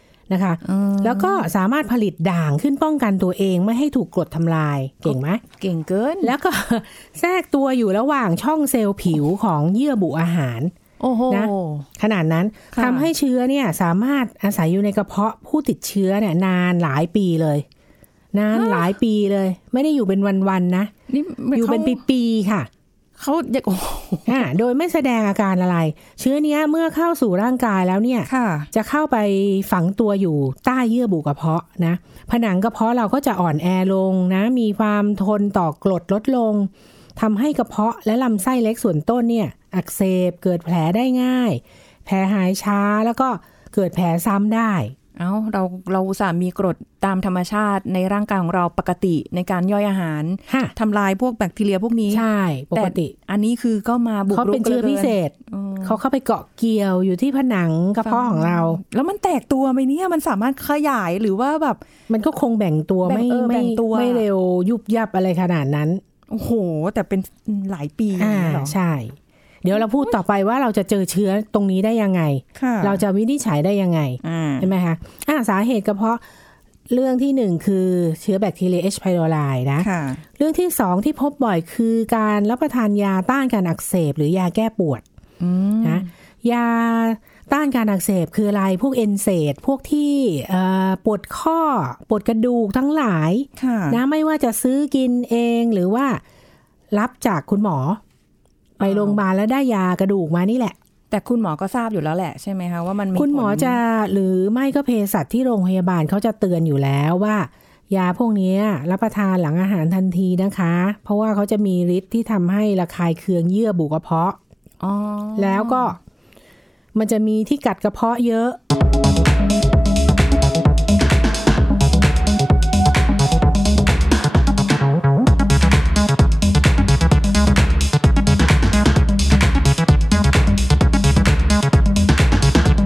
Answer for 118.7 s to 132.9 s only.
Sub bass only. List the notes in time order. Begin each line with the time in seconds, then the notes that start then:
118.81 G#1
119.04 E2
119.16 C#2
119.63 G#1
119.73 C#2
119.96 C#2
120.65 G#1
120.88 E2
121.01 C#2
121.47 G#1
121.58 C#2
121.81 C#2
122.50 G#1
122.73 E2
122.86 C#2
123.32 G#1
123.42 C#2
123.65 C#2
125.27 C#2
125.50 C#2
126.19 G#1
126.42 E2
126.55 C#2
126.78 F#2
126.88 B1
127.01 C#2
127.12 C#2
127.35 C#2
128.04 G#1
128.27 E2
128.40 C#2
128.63 F#2
128.73 B1
128.86 C#2
128.96 C#2
129.19 C#2
129.89 G#1
130.12 E2
130.24 C#2
130.47 F#2
130.58 B1
130.70 C#2
130.81 C#2
131.04 C#2
131.73 G#1
131.96 E2
132.09 C#2
132.32 F#2
132.42 B1
132.55 C#2
132.65 C#2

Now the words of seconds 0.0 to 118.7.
นะคะอืมแล้วก็สามารถผลิตด่างขึ้นป้องกันตัวเองไม่ให้ถูกกรดทำลาย เก่งไหมเก่งเกิน แล้วก็แทรกตัวอยู่ระหว่างช่องเซลล์ผิวของเยื่อบุอาหารโอ้โหนะขนาดนั้นค่ะทำให้เชื้อเนี่ยสามารถอาศัยอยู่ในกระเพาะผู้ติดเชื้อเนี่ย นานหลายปีเลยนานหลายปีเลย ไม่ได้อยู่เป็นวันๆนะนี่มัอยู่เป็นขาปีๆค่ะเขาอยากโอ้โหอ่าโดยไม่แสดงอาการอะไรเชื้อเนี้ยเมื่อเข้าสู่ร่างกายแล้วเนี่ยค่ะจะเข้าไปฝังตัวอยู่ใต้เยื่อบุกระเพาะนะผนังกระเพาะเราก็จะอ่อนแอลงนะ มีความทนต่อกรดลดลงทำให้กระเพาะและลำไส้เล็กส่วนต้นเนี่ย อักเสบเกิดแผลได้ง่ายแผลหายช้าแล้วก็เกิดแผลซ้ำได้เอ้าเราเราอุตสาห์มีกรดตามธรรมชาติในร่างกายของเราปกติในการย่อยอาหารค่ะทำลายพวกแบคทีเรียพวกนี้ใช่ปกติแต่อันนี้คือก็มาบุกเขารุกเป็นเชื้อพิเศษอืมเขาเข้าไปเกาะเกี่ยวอยู่ที่ผนังกระเพาะของเราแล้วมันแตกตัวไหมเนี่ยมันสามารถขยายหรือว่าแบบมันก็คงแบ่งตัวแบ่งไม่เออแบ่ไม่งตัวไม่เร็วยุบยับอะไรขนาดนั้นโอ้โหแต่เป็นหลายปีอ่าเหรอใช่เดี๋ยวเราพูดต่อไปว่าเราจะเจอเชื้อตรงนี้ได้ยังไงค่ะเราจะวินิจฉัยได้ยังไงอ่าใช่ไหมคะอ่าสาเหตุกระเพาะเรื่องที่หนึ่งคือ เชื้อแบคทีเรีย H. pylori นะค่ะ เรื่องที่สองที่พบบ่อยคือการรับประทานยาต้านการอักเสบ หรือยาแก้ปวดอืมนะยาต้านการอักเสบคืออะไร พวกเอนเซดพวกที่เอ่อปวดข้อปวดกระดูกทั้งหลายค่ะนะไม่ว่าจะซื้อกินเองหรือว่ารับจากคุณหมอไปอ๋อโรงพยาบาลแล้วได้ยากระดูกมานี่แหละแต่คุณหมอก็ทราบอยู่แล้วแหละใช่ไหมคะว่ามันมีคุณหมอผลจะหรือไม่ก็เภสัชที่โรงพยาบาลเขาจะเตือนอยู่แล้วว่ายาพวกนี้รับประทานหลังอาหารทันทีนะคะเพราะว่าเขาจะมีฤทธิ์ที่ทำให้ระคายเคืองเยื่อบุกระเพาะอ๋อแล้วก็มันจะมีที่กัดกระเพาะเยอะ